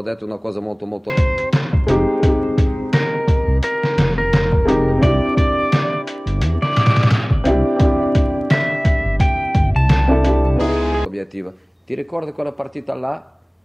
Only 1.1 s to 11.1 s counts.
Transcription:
Already playing: upright piano G#3 C4 D#4 G4, electric slide guitar C5
1.18 kick, closed hi-hat
1.38 closed hi-hat
1.53 snare, closed hi-hat
1.73 kick
1.87 detuned saw bass F1, upright piano G#3 C4 D#4 G4, closed hi-hat
2.20 upright piano G#3 C4, kick, closed hi-hat
2.25 upright piano D#4 G4
2.58 kick, closed hi-hat
2.93 electric slide guitar A#4, snare, closed hi-hat
3.28 kick, closed hi-hat
3.47 detuned saw bass C2
3.62 electric slide guitar A#4, closed hi-hat
3.83 snare
3.97 detuned saw bass F1, snare, closed hi-hat
4.18 electric slide guitar A#4
4.33 snare, closed hi-hat
4.52 kick
4.65 upright piano G#3 C4 D#4 G4, closed hi-hat
4.98 upright piano C4 D4
5.02 detuned saw bass C2, upright piano E4 G4, electric slide guitar D5, kick, closed hi-hat
5.37 electric slide guitar D5, kick, closed hi-hat
5.72 snare, closed hi-hat
6.07 closed hi-hat
6.26 detuned saw bass G1, closed hi-hat
6.40 detuned saw bass E2, closed hi-hat
6.62 electric slide guitar D5, snare
6.76 snare, closed hi-hat
6.86 snare, closed hi-hat
6.96 snare, closed hi-hat
7.03 snare, closed hi-hat
7.10 snare, closed hi-hat
7.31 kick
7.44 detuned saw bass C2, upright piano C4 D4 E4, closed hi-hat
7.48 upright piano G4
7.76 upright piano C4 D4, kick, closed hi-hat
7.82 upright piano E4 G4
8.15 kick, closed hi-hat
8.50 electric slide guitar E5, snare, closed hi-hat
8.85 kick, closed hi-hat
9.05 detuned saw bass G1
9.20 electric slide guitar G5, kick, closed hi-hat
9.54 detuned saw bass G1, kick, closed hi-hat
9.75 detuned saw bass C2, electric slide guitar A5
9.89 snare, closed hi-hat
10.07 upright piano C4 D4 E4 A4
10.22 upright piano C4 D4 E4, closed hi-hat
10.27 upright piano G4
10.55 detuned saw bass C#2, violin section G#3 G#5, upright piano B3 D#4, downlifter
10.60 upright piano E4 G#4, electric slide guitar G#4
10.94 electric slide guitar G#4

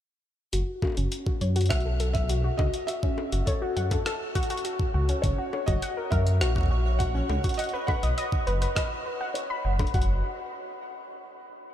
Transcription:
0.53 detuned saw bass F#1, synth pluck F#4, closed hi-hat
0.82 synth pluck F#4, kick, high bongo
0.85 high bongo
0.87 high bongo
0.90 high bongo
0.92 high bongo
0.95 detuned saw bass F#1, synth pluck C#4, closed hi-hat, high bongo
1.12 closed hi-hat
1.26 synth pluck F#4, kick
1.41 detuned saw bass F#2, synth pluck C#5, closed hi-hat
1.56 synth pluck F#4, closed hi-hat
1.61 closed hi-hat
1.66 felt piano E5, closed hi-hat
1.70 detuned saw bass B1, synth pluck F#5, kick, cross-stick, closed hi-hat
1.75 closed hi-hat
1.80 closed hi-hat
1.85 synth pluck A4
2.00 synth pluck A4, closed hi-hat
2.13 felt piano E5, kick, closed hi-hat
2.29 synth pluck F#4, closed hi-hat
2.44 synth pluck F#4
2.57 detuned saw bass C#2, synth pluck F#4, felt piano D#5, kick, high bongo
2.74 closed hi-hat
2.87 synth pluck F#4, felt piano E5, closed hi-hat
3.03 synth pluck C#4, kick
3.18 high bongo
3.32 detuned saw bass F#1, synth pluck F#4, closed hi-hat
3.46 felt piano A4, synth pluck C#5, kick, closed hi-hat
3.62 synth pluck F#4
3.77 detuned saw bass F#2, synth pluck F#5, closed hi-hat
3.91 synth pluck A4, kick, closed hi-hat, high bongo
4.06 synth pluck A4, cross-stick, closed hi-hat
4.35 synth pluck F#4, kick, closed hi-hat
4.43 closed hi-hat
4.50 synth pluck F#4, closed hi-hat
4.57 closed hi-hat
4.65 synth pluck F#4, closed hi-hat
4.80 kick
4.94 detuned saw bass C#2, synth pluck F#4
5.09 synth pluck C#4, closed hi-hat
5.22 detuned saw bass F#1, felt piano C#5, synth texture C#5, kick, closed hi-hat
5.38 synth pluck F#4
5.53 synth pluck C#5, high bongo
5.66 detuned saw bass F#1, synth pluck F#4, felt piano D#5, kick, closed hi-hat
5.82 synth pluck F#5, closed hi-hat
5.97 synth pluck A#4
6.10 detuned saw bass F#2, synth pluck A#4, felt piano E5, kick, closed hi-hat
6.27 closed hi-hat
6.41 detuned saw bass A#1, synth pluck F#4, cross-stick, closed hi-hat
6.56 synth pluck F#4, kick
6.58 kick
6.61 kick
6.63 kick
6.66 kick
6.68 synth pluck F#4, kick
6.99 synth pluck F#4, felt piano F#5, kick, closed hi-hat
7.15 synth pluck C#4
7.29 detuned saw bass C#2, high bongo
7.44 synth pluck F#4, kick, closed hi-hat
7.49 closed hi-hat
7.54 felt piano D#5, closed hi-hat
7.59 synth pluck F#5, closed hi-hat
7.64 closed hi-hat
7.69 closed hi-hat
7.73 synth pluck B4
7.87 felt piano F#5, synth pluck B5, kick, high bongo
8.03 detuned saw bass B1, synth pluck D#5, closed hi-hat
8.18 synth pluck D#5, closed hi-hat
8.32 kick
8.47 detuned saw bass F#1, synth pluck B4, closed hi-hat
8.62 synth pluck B4, closed hi-hat
8.75 synth pluck B4, felt piano D#5, kick, cross-stick, closed hi-hat
9.06 synth pluck B4
9.21 synth pluck F#5
9.34 felt piano C#5, closed hi-hat
9.50 synth pluck B5
9.65 detuned saw bass F#1, synth pluck F#5
9.79 synth pluck B5, kick, closed hi-hat, high bongo
9.87 closed hi-hat
9.94 detuned saw bass F#1, synth pluck F#4, felt piano F#5, kick, closed hi-hat
10.02 closed hi-hat

